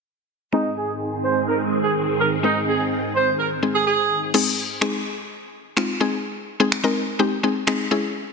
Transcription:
0.53 G#2 D#3 G#3 C4 D#4 G#4
0.77 G#4
1.24 C5
1.48 A#4
1.84 G#4
2.20 A#4
2.43 G#3 C4 D#4 A#4
2.67 G#4
3.15 C5
3.39 A#4
3.63 G#3 C4 D#4 G#4
3.75 G#4
3.87 G#4
4.34 G#3 C4 D#4 G#4, crash
4.81 G#3 C4 D#4 G#4, finger snap
5.77 G#3 C4 D#4 F4, finger snap
6.00 G#3 C4 D#4 G#4
6.60 G#3 C4 D#4 G#4
6.72 finger snap
6.84 G#3 C4 D#4 A#4
7.19 G#3 C4 D#4 G4
7.43 G#3 C4 D#4 G#4
7.67 G#3 C4 D#4 G#4, finger snap
7.91 G#3 C#4 E4 G#4

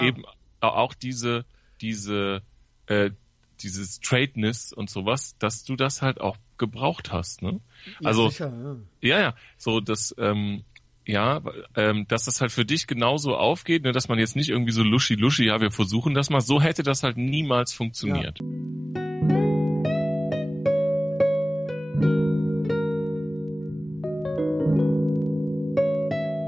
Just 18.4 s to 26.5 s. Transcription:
Already playing: D#3 G#3 B3 C#4 F#4 B4
18.95 F#4
19.22 D#3 G#3
19.29 C#4 F#4 G#4
19.35 B4
19.85 E5
20.32 D#5
20.66 C#5
21.20 C#5
21.69 B4
21.94 D3 G#3
22.01 D#3 C#4 F#4 A#4
22.07 A#4
22.65 A4
22.69 A#4
24.04 F#4 D#5
24.25 C#5
24.38 D#4 B4
24.60 C#4 A#4
24.66 D#3 G#3
24.73 C#4 F#4
24.79 B4
25.77 C#5
26.11 E5

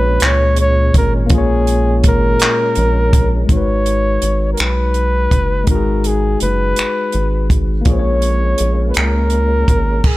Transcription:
Already playing: A#1 A#2 G#3 C#4 F4 G#4 B4 C#5
0.20 C#2, clap, closed hi-hat
0.25 C#5
0.56 closed hi-hat
0.61 C#5
0.94 G#1 A#4, kick, closed hi-hat
1.26 A#3, closed hi-hat
1.30 A#1 F4 G#4, kick
1.35 G#4 C#5
1.67 closed hi-hat
2.04 G#1 A#4, kick, closed hi-hat
2.40 A#1, clap, closed hi-hat
2.75 A#1, closed hi-hat
3.13 kick, closed hi-hat
3.45 G#3
3.49 G#1 D#4 F#4 C#5, kick, closed hi-hat
3.57 B4
3.86 closed hi-hat
4.22 G#1, closed hi-hat
4.53 A#4
4.57 B1 B4, finger snap, closed hi-hat
4.94 closed hi-hat
5.31 F#1, kick, closed hi-hat
5.64 G#3 D#4, kick, closed hi-hat
5.68 G#1 F#4 A#4
5.75 G#4
6.04 G#4, closed hi-hat
6.40 F#1 B4, closed hi-hat
6.76 G#1, finger snap, closed hi-hat
7.12 G#1, closed hi-hat
7.50 kick, closed hi-hat
7.81 G#3 A#3 C#4 F4
7.85 A#1 G#4 C#5, kick, closed hi-hat
7.93 C5
7.99 C#5
8.22 closed hi-hat
8.58 A#1, closed hi-hat
8.90 B4
8.94 C#2 A#4, finger snap, closed hi-hat
9.30 closed hi-hat
9.68 G#1, kick, closed hi-hat
10.04 G#4, kick, crash

